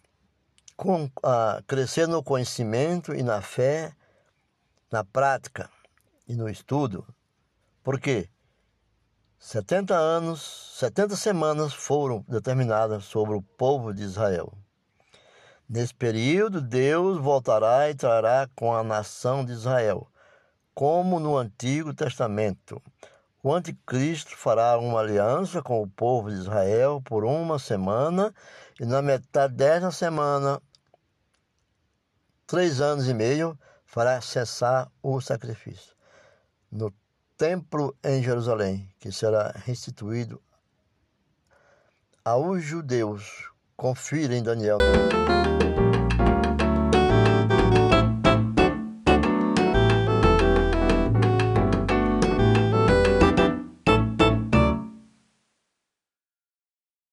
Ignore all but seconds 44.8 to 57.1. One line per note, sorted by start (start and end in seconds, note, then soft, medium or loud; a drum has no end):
44.80 44.90 C2 medium
44.80 45.08 G3 medium
44.80 45.09 B4 loud
44.87 45.15 G3 medium
44.87 45.15 A3 medium
44.87 45.15 C4 medium
44.87 45.15 E4 medium
44.94 45.71 D#2 medium
44.94 high bongo medium
44.94 low bongo medium
44.94 high conga medium
44.94 high timbale medium
44.94 low timbale medium
45.10 45.26 F3 medium
45.10 45.27 A4 medium
45.10 high bongo soft
45.10 high timbale medium
45.10 claves medium
45.27 45.42 C#3 medium
45.27 45.63 G3 medium
45.27 45.62 A#3 medium
45.27 45.62 C#4 medium
45.27 45.62 F4 medium
45.27 45.44 F4 loud
45.27 high bongo medium
45.27 high conga soft
45.43 45.59 D#3 medium
45.43 45.60 G4 medium
45.43 high bongo soft
45.43 high conga soft
45.43 high timbale medium
45.60 45.91 D#3 medium
45.60 45.92 G4 medium
45.60 high bongo medium
45.60 high conga medium
45.60 high timbale medium
45.60 claves medium
45.76 46.23 A#1 medium
45.76 46.06 G3 medium
45.76 46.06 A#3 medium
45.76 46.06 C#4 medium
45.76 46.06 G4 medium
45.76 high bongo soft
45.93 high bongo medium
45.93 high conga soft
45.93 high timbale medium
46.10 high conga soft
46.10 high timbale medium
46.10 claves medium
46.19 46.48 G3 medium
46.19 46.48 A#3 medium
46.19 46.48 C#4 medium
46.19 46.48 F4 loud
46.26 47.03 D2 medium
46.26 high bongo medium
46.26 low bongo medium
46.26 high conga soft
46.26 low timbale medium
46.43 high bongo soft
46.43 high timbale medium
46.59 46.95 F#3 medium
46.59 46.95 A3 medium
46.59 46.95 C#4 medium
46.59 46.95 E4 medium
46.59 high bongo medium
46.59 high conga soft
46.59 high timbale medium
46.59 claves medium
46.76 high bongo soft
46.76 high conga soft
46.92 47.09 D3 medium
46.92 47.12 F#4 loud
46.92 high bongo medium
46.92 high conga medium
46.92 high timbale medium
47.08 47.55 A1 medium
47.08 47.42 D3 loud
47.08 47.38 F#3 medium
47.08 47.38 A3 medium
47.08 47.38 C#4 medium
47.08 47.38 E4 medium
47.08 47.43 G4 loud
47.08 high bongo soft
47.08 high conga soft
47.26 high bongo medium
47.26 high conga soft
47.26 high timbale medium
47.26 claves medium
47.42 high conga soft
47.49 47.69 E3 medium
47.49 47.80 F#3 medium
47.49 47.79 A3 medium
47.49 47.79 C#4 medium
47.49 47.80 F#4 medium
47.49 47.69 G4 medium
47.58 47.89 A1 medium
47.58 high bongo medium
47.58 low bongo medium
47.58 high conga medium
47.58 high timbale medium
47.71 47.90 D3 medium
47.71 47.91 F#4 medium
47.71 high bongo soft
47.75 high conga medium
47.75 high timbale medium
47.75 claves medium
47.91 48.04 A1 medium
47.91 47.99 C3 medium
47.91 48.02 A3 loud
47.91 48.03 C4 medium
47.91 48.03 E4 loud
47.91 48.00 E4 loud
47.91 low bongo medium
47.91 high conga loud
47.91 high timbale medium
47.91 claves loud
48.24 48.37 A1 medium
48.24 48.32 C3 loud
48.24 48.35 A3 loud
48.24 48.35 C4 loud
48.24 48.35 E4 loud
48.24 48.33 E4 medium
48.24 low bongo medium
48.24 high conga medium
48.24 high timbale loud
48.24 claves medium
48.57 48.70 D2 medium
48.57 48.65 D3 medium
48.57 48.69 A3 loud
48.57 48.69 C4 loud
48.57 48.68 D4 loud
48.57 48.67 F#4 medium
48.57 low bongo loud
48.57 high conga loud
48.57 high timbale medium
48.57 claves medium
49.06 49.19 D2 medium
49.06 49.15 D3 medium
49.06 49.18 A3 medium
49.06 49.18 C4 medium
49.06 49.18 D4 medium
49.06 49.15 F#4 medium
49.06 low bongo loud
49.06 high conga medium
49.06 high timbale loud
49.06 claves medium
49.23 49.53 F#3 medium
49.23 49.53 A3 medium
49.23 49.53 B3 medium
49.23 49.53 D4 loud
49.23 high bongo medium
49.23 high conga soft
49.23 high timbale medium
49.23 claves medium
49.40 high bongo soft
49.40 high conga soft
49.57 49.72 D3 medium
49.57 49.73 F#4 medium
49.57 high bongo medium
49.57 high conga loud
49.57 high timbale medium
49.65 49.90 F#3 medium
49.65 49.90 A3 medium
49.65 49.90 B3 medium
49.65 49.90 E4 medium
49.73 50.20 A1 medium
49.73 50.08 E3 medium
49.73 50.09 G4 loud
49.73 high bongo soft
49.73 high conga soft
49.90 high bongo medium
49.90 high conga soft
49.90 high timbale medium
49.90 claves medium
50.06 50.22 F#3 medium
50.06 50.30 G3 medium
50.06 50.30 B3 medium
50.06 50.30 C#4 medium
50.06 50.30 E4 medium
50.06 50.23 A4 medium
50.06 high conga soft
50.22 51.00 E1 medium
50.22 50.39 E3 medium
50.22 50.42 A4 loud
50.22 high bongo medium
50.22 low bongo medium
50.22 high conga medium
50.22 high timbale medium
50.39 50.75 E3 medium
50.39 50.57 G3 medium
50.39 50.57 B3 medium
50.39 50.57 C#4 medium
50.39 50.57 E4 medium
50.39 50.75 G4 loud
50.39 high bongo soft
50.39 high timbale medium
50.39 claves medium
50.56 high bongo medium
50.56 high conga soft
50.73 51.06 B2 medium
50.73 51.06 E4 medium
50.73 high bongo soft
50.73 high conga soft
50.73 high timbale medium
50.81 51.04 G3 medium
50.81 51.04 B3 medium
50.81 51.05 D4 medium
50.81 51.05 F#4 medium
50.90 high bongo medium
50.90 high conga medium
50.90 high timbale medium
50.90 claves medium
51.06 51.52 A1 medium
51.06 high bongo soft
51.14 51.23 G3 medium
51.14 51.23 B3 medium
51.14 51.23 D4 medium
51.14 51.23 F#4 medium
51.22 51.69 C#3 medium
51.22 51.69 F#4 medium
51.22 high bongo medium
51.22 high conga soft
51.22 high timbale medium
51.39 high conga soft
51.39 high timbale medium
51.39 claves medium
51.55 52.32 G1 medium
51.55 51.79 G3 medium
51.55 51.79 B3 medium
51.55 51.79 C#4 medium
51.55 51.79 E4 medium
51.55 high bongo medium
51.55 low bongo medium
51.55 high conga soft
51.55 low timbale medium
51.72 high bongo soft
51.72 high conga medium
51.72 high timbale medium
51.89 52.18 A3 medium
51.89 52.18 B3 medium
51.89 52.18 D4 medium
51.89 52.18 F#4 loud
51.89 high bongo medium
51.89 high conga soft
51.89 high timbale medium
51.89 claves medium
52.05 high bongo soft
52.05 high conga soft
52.22 52.38 D3 medium
52.22 52.38 F#4 medium
52.22 high bongo medium
52.22 high conga loud
52.22 high timbale medium
52.31 52.55 A3 medium
52.31 52.55 B3 medium
52.31 52.55 D4 medium
52.31 52.55 F#4 medium
52.37 52.84 A1 medium
52.37 52.73 E3 medium
52.37 52.74 G4 medium
52.37 high bongo soft
52.37 high conga soft
52.55 high bongo medium
52.55 high conga soft
52.55 high timbale medium
52.55 claves medium
52.71 52.87 F#3 medium
52.71 52.95 G3 medium
52.71 52.95 B3 medium
52.71 52.95 C#4 medium
52.71 52.95 E4 medium
52.71 52.88 A4 medium
52.71 high conga soft
52.87 53.18 E1 medium
52.87 53.18 G3 medium
52.87 53.19 B4 loud
52.87 high bongo medium
52.87 low bongo medium
52.87 high conga medium
52.87 high timbale medium
52.87 low timbale medium
53.04 53.21 G3 medium
53.04 53.20 B3 medium
53.04 53.21 C#4 medium
53.04 53.21 F#4 medium
53.04 high bongo soft
53.04 high timbale loud
53.04 claves medium
53.20 53.33 E2 medium
53.20 53.29 E3 medium
53.20 53.32 B3 medium
53.20 53.32 D4 medium
53.20 53.32 E4 medium
53.20 53.30 G4 loud
53.20 low bongo medium
53.20 high conga medium
53.20 high timbale medium
53.20 claves loud
53.37 53.50 E2 medium
53.37 53.46 E3 medium
53.37 53.48 B3 medium
53.37 53.48 D4 loud
53.37 53.48 E4 medium
53.37 53.46 G4 medium
53.37 low bongo medium
53.37 high conga medium
53.37 high timbale medium
53.37 claves medium
53.86 53.99 A1 medium
53.86 53.95 E3 medium
53.86 53.98 A3 medium
53.86 53.98 C#4 medium
53.86 53.98 E4 medium
53.86 53.96 A4 medium
53.86 low bongo medium
53.86 high conga loud
53.86 high timbale medium
53.86 claves loud
54.19 54.32 A1 medium
54.19 54.27 E3 medium
54.19 54.31 A3 medium
54.19 54.31 C#4 medium
54.19 54.31 E4 medium
54.19 54.28 A4 medium
54.19 low bongo medium
54.19 high conga loud
54.19 high timbale medium
54.19 claves medium
54.52 54.68 D2 medium
54.52 54.69 F#3 medium
54.52 54.68 A3 medium
54.52 54.69 A3 medium
54.52 54.69 C#4 medium
54.52 54.69 E4 medium
54.52 54.69 D5 medium
54.52 low bongo medium
54.52 low conga loud
54.52 low timbale medium
54.52 claves loud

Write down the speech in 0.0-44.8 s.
com, a, crescer no conhecimento e na fé, na prática e no estudo. Por quê? 70 anos, 70 semanas foram determinadas sobre o povo de Israel. Nesse período, Deus voltará e trará com a nação de Israel, como no Antigo Testamento. O anticristo fará uma aliança com o povo de Israel por uma semana, e na metade dessa semana, três anos e meio, fará cessar o sacrifício. No templo em Jerusalém, que será restituído aos judeus. Confira em Daniel